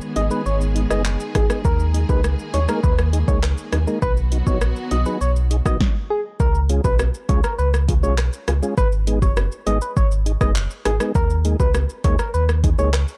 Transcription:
Already playing: D#3 G#3 B3 G#4
0.01 shaker
0.16 G#1 D#4 G#4 D#5, closed hi-hat, high bongo, low bongo, shaker
0.31 G#3 B3 D#4 G#4 B4, shaker
0.46 G#1 C#5, shaker
0.61 shaker
0.75 D#4 G#4, closed hi-hat, shaker
0.90 F#1 G#3 B3 D#4 G#4 D#5, cross-stick, shaker
1.05 clap, shaker
1.20 shaker
1.35 G#1 D#4 G#4, kick, cross-stick, closed hi-hat, high bongo, low bongo, shaker
1.50 G#3 B3 D#4 G#4, cross-stick, shaker
1.65 D#2 A#3 A#4, kick, shaker
1.80 shaker
1.94 D#4 G#4, closed hi-hat, shaker
2.09 C#2 G#3 A#3 D#4 G#4 B4, kick, high bongo, shaker
2.24 cross-stick, shaker
2.39 shaker
2.54 D#2 D#4 G#4 C#5, closed hi-hat, high bongo, low bongo, shaker
2.68 G#3 A#3 D#4 G#4 A#4, cross-stick, shaker
2.83 D#2 B4, kick, shaker
2.98 cross-stick, shaker
3.13 D#4 G#4, closed hi-hat, shaker
3.28 C#2 G#3 A#3 D#4 G#4 C#5, kick, shaker
3.43 cross-stick, clap, shaker
3.58 shaker
3.72 D#2 D#4 G#4, cross-stick, closed hi-hat, high bongo, low bongo, shaker
3.87 G#3 A#3 D#4 A#4, shaker
4.02 B1 F#3 B3 F#4 B4, kick, shaker
4.17 shaker
4.32 D#4 F#4, closed hi-hat, shaker
4.47 A#1 F#3 B3 D#4 F#4 C#5, kick, high bongo, shaker
4.61 cross-stick, shaker
4.76 shaker
4.91 B1 D#4 F#4 D#5, closed hi-hat, high bongo, low bongo, shaker
5.06 F#3 B3 D#4 G#4 B4, shaker
5.21 B1 C#5, shaker
5.36 shaker
5.51 D#4 G#4, closed hi-hat, shaker
5.65 A#1 F#3 B3 D#4 F#4 D#5, kick, cross-stick, high bongo, shaker
5.80 kick, snare
6.10 G#4
6.40 C#2 A#4, kick, shaker
6.55 shaker
6.69 G#3 C#4 F4 G#4, closed hi-hat, shaker
6.84 B1 B4, kick, high bongo, shaker
6.99 cross-stick, high bongo, shaker
7.14 shaker
7.29 C#2 G#3 C#4 F4 G#4 C#5, kick, closed hi-hat, low bongo, shaker
7.44 A#4, cross-stick, shaker
7.58 C#2 B4, shaker
7.74 cross-stick, shaker
7.88 F4 G#4, kick, closed hi-hat, shaker
8.03 B1 G#3 C#4 F4 G#4 C#5, high bongo, shaker
8.18 cross-stick, clap, shaker
8.33 shaker
8.48 C#2 F4 G#4, cross-stick, closed hi-hat, high bongo, low bongo, shaker
8.63 G#3 C#4 F4 G#4, shaker
8.77 G#1 B4, kick, shaker
8.92 shaker
9.07 G#3 B3 D#4 G#4, closed hi-hat, shaker
9.22 F#1 C#5, kick, high bongo, shaker
9.37 cross-stick, high bongo, shaker
9.52 shaker
9.66 G#1 G#3 B3 D#4 G#4 D#5, closed hi-hat, low bongo, shaker
9.81 B4, shaker
9.97 G#1 C#5, kick, shaker
10.11 shaker
10.26 D#4 G#4, closed hi-hat, shaker
10.41 F#1 G#3 B3 D#4 G#4 D#5, kick, cross-stick, high bongo, shaker
10.56 clap, shaker
10.70 shaker
10.85 G#1 D#4 G#4, cross-stick, closed hi-hat, high bongo, low bongo, shaker
11.00 G#3 B3 D#4 G#4, cross-stick, shaker
11.15 D#2 A#4, kick, shaker
11.30 shaker
11.45 G#3 A#3 D#4 G#4, closed hi-hat, shaker
11.60 C#2 B4, kick, high bongo, shaker
11.74 cross-stick, high bongo, shaker
11.89 shaker
12.04 D#2 G#3 A#3 D#4 G#4 C#5, kick, closed hi-hat, low bongo, shaker
12.19 A#4, cross-stick, shaker
12.34 D#2 B4, shaker
12.49 cross-stick, shaker
12.64 D#4 G#4, kick, closed hi-hat, shaker
12.78 C#2 G#3 A#3 D#4 G#4 C#5, high bongo, shaker
12.93 cross-stick, clap, shaker
13.08 shaker

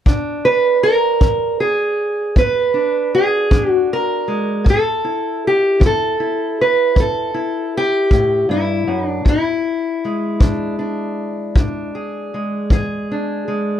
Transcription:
0.06 E2 D4, kick
0.45 B4
0.83 A#4
1.21 E3, kick
1.60 G#4
2.36 E2 B4, kick
2.74 D4
3.15 G#4
3.51 E3 D4, kick
3.71 F#4
3.93 A#4
4.28 G#3
4.64 A2, kick
4.70 A4
5.04 E4
5.47 G4
5.80 E3, kick
5.86 A4
6.20 E4
6.61 B4
6.95 A2, kick
7.00 A4
7.34 E4
7.77 G4
8.11 A2, kick
8.49 G2 E4
8.87 F#2
9.07 D4
9.25 E2 E4, kick
10.05 G#3
10.40 E3 D4, kick
10.79 D4
11.56 E2 D4, kick
11.95 G#4
12.34 G#3
12.70 E3 G#4, kick
13.11 D4
13.48 G#3

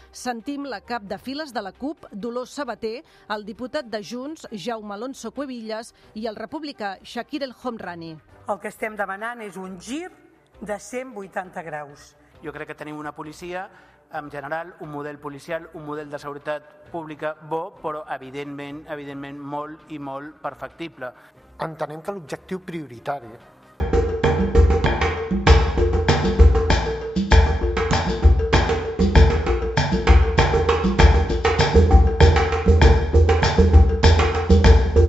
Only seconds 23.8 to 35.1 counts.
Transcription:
23.93 cowbell, djembe slap, djembe tone
24.08 cowbell, djembe slap, high conga
24.23 bombo rim, high conga, djembe tone, low conga
24.39 bombo rim, cowbell, high conga, djembe tone
24.55 bombo low, djembe slap, djembe tone, djembe bass
24.70 bombo rim, cowbell, djembe tone
24.84 bombo rim, djembe tone, low conga
25.00 cowbell, djembe slap, high conga
25.17 cowbell
25.31 high conga, djembe tone
25.46 bombo rim, bombo low, cowbell, djembe slap, low conga, djembe bass, shekere
25.78 cowbell, djembe tone
25.93 cowbell, djembe slap, djembe tone, high conga
26.09 bombo rim, djembe slap, low conga, shekere
26.24 cowbell, high conga, djembe tone, shekere
26.39 bombo rim, bombo low, djembe slap, djembe tone, djembe bass
26.55 cowbell, djembe tone
26.70 bombo rim, djembe slap, djembe tone, low conga, shekere
26.86 cowbell, djembe slap
27.01 cowbell
27.16 high conga, shekere
27.31 bombo rim, bombo low, cowbell, djembe slap, low conga, djembe bass, shekere
27.47 djembe tone
27.61 cowbell, djembe tone
27.76 cowbell, djembe slap, high conga
27.91 bombo rim, djembe slap, low conga, shekere
28.07 cowbell, high conga, djembe tone, shekere
28.22 bombo rim, bombo low, djembe slap, djembe tone, djembe bass
28.39 cowbell
28.53 bombo rim, djembe slap, low conga, shekere
28.54 djembe slap, djembe tone
28.69 cowbell, djembe slap
28.85 cowbell
28.99 djembe tone, high conga
29.01 djembe tone, shekere
29.15 bombo rim, bombo low, cowbell, djembe slap, djembe bass, low conga, shekere
29.30 djembe slap
29.46 cowbell, djembe slap, djembe tone
29.62 cowbell, djembe slap, high conga
29.77 bombo rim, low conga, shekere
29.92 cowbell, high conga, djembe tone, shekere
30.07 bombo low, djembe slap, djembe bass
30.23 cowbell
30.38 bombo rim, djembe slap, djembe tone, low conga, shekere
30.53 cowbell, djembe slap, djembe tone
30.68 cowbell, djembe slap
30.84 djembe tone, high conga, shekere
30.99 bombo rim, bombo low, cowbell, djembe slap, high conga, low conga, djembe bass, shekere
31.14 djembe tone
31.29 bombo rim, cowbell, djembe slap, high conga, djembe tone, shekere
31.44 cowbell, djembe slap, shekere
31.59 bombo rim, djembe slap, low conga, shekere
31.74 cowbell, high conga, djembe tone, djembe bass
31.90 bombo rim, bombo low, djembe slap, high conga, djembe tone, djembe bass
32.06 bombo rim, cowbell, djembe slap, high conga
32.20 bombo rim, djembe tone, low conga, djembe bass, shekere
32.36 cowbell, djembe slap, shekere
32.52 cowbell, djembe slap
32.66 high conga, djembe bass
32.82 bombo rim, bombo low, cowbell, djembe slap, djembe tone, low conga, djembe bass, shekere
33.13 djembe tone, djembe bass
33.28 cowbell, djembe slap, high conga
33.42 bombo rim, djembe slap, low conga, shekere
33.58 cowbell, high conga, djembe tone, djembe bass
33.73 bombo rim, bombo low, djembe slap, djembe tone, djembe bass
33.89 cowbell
34.03 bombo rim, djembe slap, djembe tone, low conga, djembe bass, shekere
34.19 cowbell, djembe slap
34.35 cowbell, djembe slap
34.49 high conga, djembe bass, shekere
34.64 bombo rim, bombo low, cowbell, djembe slap, djembe tone, low conga, djembe bass, shekere
34.96 cowbell, djembe tone, djembe bass

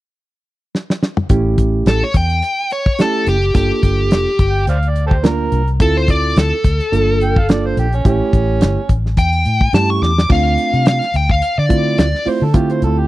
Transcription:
0.75 snare
0.90 snare
1.03 snare
1.17 mid tom
1.29 A1 A3 C#4 E4 G4, kick, closed hi-hat
1.58 kick, closed hi-hat
1.86 A1 A4, snare, closed hi-hat
2.04 C#5
2.14 E2 G5, kick, closed hi-hat
2.30 closed hi-hat
2.42 closed hi-hat
2.70 C#5, closed hi-hat
2.86 kick
2.99 A3 C#4 E4 G4 A4, snare, closed hi-hat
3.27 F#1 G4, closed hi-hat
3.42 closed hi-hat
3.54 G1 A#3 D4 F4 G4 A4, kick, closed hi-hat
3.83 G1, kick, closed hi-hat
4.11 F1, snare, closed hi-hat
4.39 G1, kick, closed hi-hat
4.50 G5
4.67 D2 C5 D5 F5, closed hi-hat
4.83 closed hi-hat
4.89 D5
4.96 closed hi-hat
5.07 G4 A4 C5, kick
5.23 A#3 D4 F4 A#4, snare, closed hi-hat
5.52 C2, closed hi-hat
5.68 closed hi-hat
5.80 D2 C4 E4 F4 A4, kick, closed hi-hat
5.97 C5
6.08 D5, kick, closed hi-hat
6.36 D2 A4, snare, closed hi-hat
6.64 D2, kick, closed hi-hat
6.80 closed hi-hat
6.92 G1 A#3 D4 F4 A4, closed hi-hat
7.21 G5, closed hi-hat
7.36 F5, kick
7.49 A#3 D4 F4 A4 D5, snare, closed hi-hat
7.66 C5
7.77 A#1 G4, closed hi-hat
7.93 C#4, closed hi-hat
8.05 A1 A3 C#4 E4 G4, kick, closed hi-hat
8.33 A1, kick, closed hi-hat
8.61 G1, snare, closed hi-hat
8.89 A1, kick, closed hi-hat
9.06 snare
9.17 E2 G5, kick, closed hi-hat
9.33 closed hi-hat
9.45 A2, closed hi-hat
9.61 kick
9.73 G2 A3 C#4 E4 G4 A5, snare, closed hi-hat
9.90 C#6
10.02 E2 D6, snare
10.18 snare
10.29 D2 A3 C4 D4 F4 F5, kick, crash
10.58 closed hi-hat
10.74 C3, closed hi-hat
10.86 F5, snare, closed hi-hat
11.02 snare, closed hi-hat
11.14 D2 G5, closed hi-hat
11.29 F5, kick
11.42 closed hi-hat
11.58 D3 D5
11.69 A3 C4 E4 F4, kick, closed hi-hat
11.98 D2 D5, snare, closed hi-hat
12.15 snare
12.26 A3 C4 E4 F4 C5, muted fingered electric bass stroke, open hi-hat
12.42 D3 A4
12.54 A3 C4 E4 F4 G4, kick, closed hi-hat
12.70 C5, closed hi-hat
12.82 D2 A4, closed hi-hat
12.99 G4

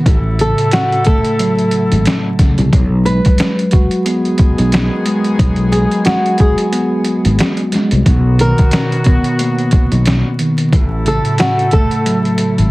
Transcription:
0.06 A1 A2 F#3 A3 E4 A4, kick, closed hi-hat
0.39 C#3 A4, closed hi-hat
0.58 closed hi-hat
0.71 F#4, snare, closed hi-hat
0.92 closed hi-hat
1.04 A3 A4, kick, closed hi-hat
1.24 closed hi-hat
1.39 F#3, closed hi-hat
1.59 closed hi-hat
1.71 closed hi-hat
1.92 G#1, closed hi-hat
2.06 snare, closed hi-hat
2.39 C#3, kick, snare, closed hi-hat
2.58 C2, closed hi-hat
2.73 B1 F#3, kick, closed hi-hat
3.05 B4, closed hi-hat
3.25 kick, closed hi-hat
3.38 snare, closed hi-hat
3.59 closed hi-hat
3.71 F#4, kick, closed hi-hat
3.91 closed hi-hat
4.04 D#3 G#3 B3 G#4, closed hi-hat
4.25 closed hi-hat
4.38 kick, closed hi-hat
4.58 B1, closed hi-hat
4.72 snare, closed hi-hat
5.05 G#3, closed hi-hat
5.24 closed hi-hat
5.39 B1 F#3, kick, closed hi-hat
5.56 closed hi-hat
5.72 G#3 G#4, closed hi-hat
5.91 closed hi-hat
6.05 F#4, snare, closed hi-hat
6.26 closed hi-hat
6.38 F#4 G#4, kick, closed hi-hat
6.58 closed hi-hat
6.72 B3, closed hi-hat
7.05 closed hi-hat
7.25 G#1, closed hi-hat
7.39 snare, closed hi-hat
7.57 closed hi-hat
7.72 G#3, snare, closed hi-hat
7.91 C2, closed hi-hat
8.05 B1 B2 D#3 F#3 B3 F#4, kick, closed hi-hat
8.39 A#4, closed hi-hat
8.58 kick, closed hi-hat
8.71 snare, closed hi-hat
8.92 closed hi-hat
9.04 B3, kick, closed hi-hat
9.24 closed hi-hat
9.39 A#3, closed hi-hat
9.58 closed hi-hat
9.71 kick, closed hi-hat
9.92 B1, closed hi-hat
10.05 snare, closed hi-hat
10.39 D#3, closed hi-hat
10.58 closed hi-hat
10.73 A1 A2 F#3 A3 E4 A4, kick, closed hi-hat
11.06 C#3 A4, closed hi-hat
11.25 closed hi-hat
11.38 F#4, snare, closed hi-hat
11.59 closed hi-hat
11.71 A3 A4, kick, closed hi-hat
11.91 closed hi-hat
12.06 F#3, closed hi-hat
12.25 closed hi-hat
12.38 closed hi-hat
12.58 G#1, closed hi-hat

